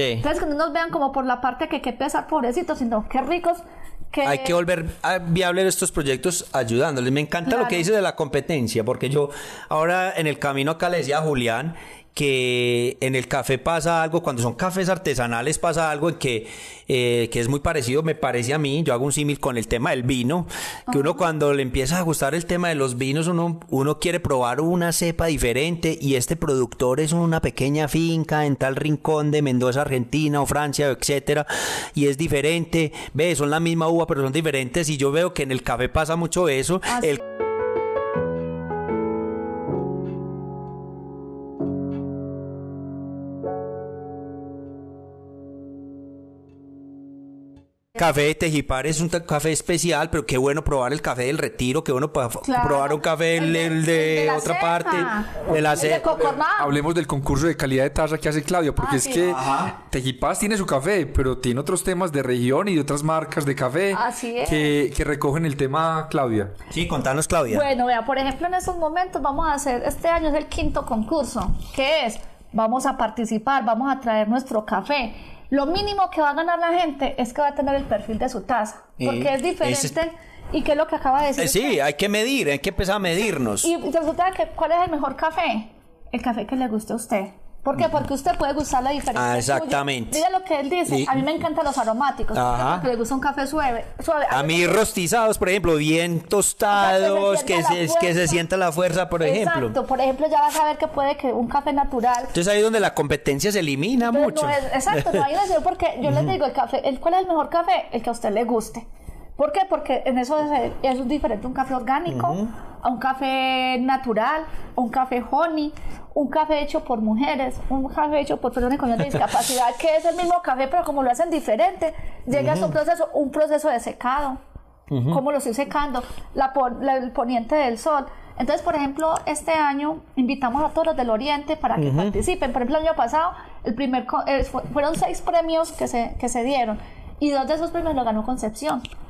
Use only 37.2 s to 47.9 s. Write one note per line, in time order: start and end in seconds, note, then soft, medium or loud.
37.20 38.08 A3 soft
37.20 38.09 C#4 soft
37.20 38.09 F#4 soft
37.20 37.40 C#5 medium
37.40 37.58 A4 medium
37.59 37.76 B4 medium
37.76 37.94 A4 medium
37.96 38.13 C#5 medium
38.14 38.88 E2 soft
38.14 38.69 B4 medium
38.70 38.89 G#4 medium
38.88 39.69 A3 soft
38.88 39.69 E4 soft
38.88 39.72 A4 medium
39.68 41.54 C#2 soft
39.68 41.55 F#3 soft
39.68 41.55 F#4 soft
39.72 40.64 G#4 medium
41.60 44.61 F#2 soft
41.60 44.62 C#3 soft
43.43 46.45 A4 soft
43.43 46.47 C#5 soft
43.43 46.49 F#5 soft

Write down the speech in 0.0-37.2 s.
Entonces, que no nos vean como por la parte que qué pesar, pobrecitos, sino qué ricos. Que, Hay que volver a viable estos proyectos ayudándoles. Me encanta lo que dice de la competencia, porque yo ahora en el camino acá le decía a Julián que en el café pasa algo, cuando son cafés artesanales pasa algo en que, eh, que es muy parecido, me parece a mí, yo hago un símil con el tema del vino, que uno cuando le empieza a gustar el tema de los vinos, uno, uno quiere probar una cepa diferente y este productor es una pequeña finca en tal rincón de Mendoza, Argentina o Francia, etcétera, y es diferente, ve, son la misma uva, pero son diferentes y yo veo que en el café pasa mucho eso, Así el es.